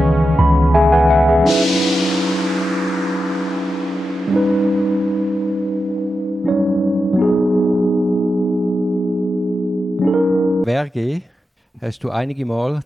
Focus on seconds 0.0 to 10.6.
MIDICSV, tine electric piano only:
0, 0, Header, 1, 2, 480
1, 0, Start_track
1, 0, Key_signature, 4, "minor"
1, 0, Tempo, 714286
1, 979, Time_signature, 4, 2, 24, 8
1, 7151, End_track
2, 0, Start_track
2, 0, Title_t, "Tine electric piano"
2, 0, Program_c, 0, 4
2, 0, Control_c, 0, 64, 127
2, 0, Note_on_c, 0, 51, 75
2, 0, Note_on_c, 0, 52, 82
2, 0, Note_on_c, 0, 61, 74
2, 0, Note_on_c, 0, 71, 92
2, 260, Note_on_c, 0, 83, 70
2, 483, Note_off_c, 0, 83, 0
2, 487, Note_off_c, 0, 71, 0
2, 500, Note_on_c, 0, 76, 68
2, 500, Note_on_c, 0, 80, 74
2, 504, Note_on_c, 0, 68, 54
2, 611, Note_off_c, 0, 80, 0
2, 613, Note_off_c, 0, 76, 0
2, 615, Note_off_c, 0, 68, 0
2, 620, Note_on_c, 0, 78, 69
2, 620, Note_on_c, 0, 80, 70
2, 624, Note_on_c, 0, 71, 59
2, 731, Note_off_c, 0, 78, 0
2, 733, Note_off_c, 0, 80, 0
2, 735, Note_off_c, 0, 71, 0
2, 739, Note_on_c, 0, 76, 69
2, 739, Note_on_c, 0, 78, 73
2, 853, Note_off_c, 0, 76, 0
2, 853, Note_off_c, 0, 78, 0
2, 861, Note_on_c, 0, 76, 64
2, 865, Note_on_c, 0, 68, 59
2, 939, Note_off_c, 0, 52, 0
2, 948, Note_off_c, 0, 61, 0
2, 952, Note_on_c, 0, 54, 68
2, 958, Note_off_c, 0, 51, 0
2, 966, Note_on_c, 0, 61, 66
2, 980, Note_on_c, 0, 63, 66
2, 987, Control_c, 0, 64, 0
2, 994, Note_on_c, 0, 64, 64
2, 1008, Note_on_c, 0, 71, 75
2, 1088, Note_off_c, 0, 76, 0
2, 1090, Note_off_c, 0, 68, 0
2, 1124, Control_c, 0, 64, 127
2, 2858, Note_off_c, 0, 54, 0
2, 2865, Note_off_c, 0, 61, 0
2, 2873, Note_off_c, 0, 63, 0
2, 2873, Note_on_c, 0, 55, 73
2, 2880, Note_off_c, 0, 64, 0
2, 2887, Note_off_c, 0, 71, 0
2, 2891, Note_on_c, 0, 61, 66
2, 2909, Control_c, 0, 64, 0
2, 2911, Note_on_c, 0, 63, 68
2, 2929, Note_on_c, 0, 71, 78
2, 3017, Control_c, 0, 64, 127
2, 4299, Note_off_c, 0, 55, 0
2, 4308, Note_off_c, 0, 61, 0
2, 4318, Note_off_c, 0, 63, 0
2, 4327, Note_off_c, 0, 71, 0
2, 4328, Note_on_c, 0, 54, 43
2, 4337, Note_on_c, 0, 61, 51
2, 4347, Note_on_c, 0, 63, 51
2, 4356, Note_on_c, 0, 73, 55
2, 4372, Note_on_c, 0, 55, 51
2, 4377, Note_off_c, 0, 54, 0
2, 4793, Note_on_c, 0, 54, 75
2, 4812, Note_on_c, 0, 59, 65
2, 4818, Note_off_c, 0, 61, 0
2, 4823, Note_off_c, 0, 63, 0
2, 4827, Control_c, 0, 64, 0
2, 4828, Note_off_c, 0, 73, 0
2, 4830, Note_on_c, 0, 63, 65
2, 4835, Note_off_c, 0, 55, 0
2, 4849, Note_on_c, 0, 68, 80
2, 4929, Control_c, 0, 64, 127
2, 6699, Note_off_c, 0, 54, 0
2, 6709, Note_off_c, 0, 59, 0
2, 6712, Note_on_c, 0, 54, 73
2, 6718, Note_off_c, 0, 63, 0
2, 6727, Note_off_c, 0, 68, 0
2, 6731, Note_on_c, 0, 61, 69
2, 6748, Control_c, 0, 64, 0
2, 6750, Note_on_c, 0, 63, 66
2, 6769, Note_on_c, 0, 69, 64
2, 6797, Note_off_c, 0, 69, 0
2, 6812, Note_on_c, 0, 70, 82
2, 6881, Control_c, 0, 64, 127
2, 7151, Note_off_c, 0, 54, 0
2, 7151, Note_off_c, 0, 61, 0
2, 7151, Note_off_c, 0, 63, 0
2, 7151, Note_off_c, 0, 70, 0
2, 7151, End_track
0, 0, End_of_file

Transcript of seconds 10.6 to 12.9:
Verge, hast du einige Mal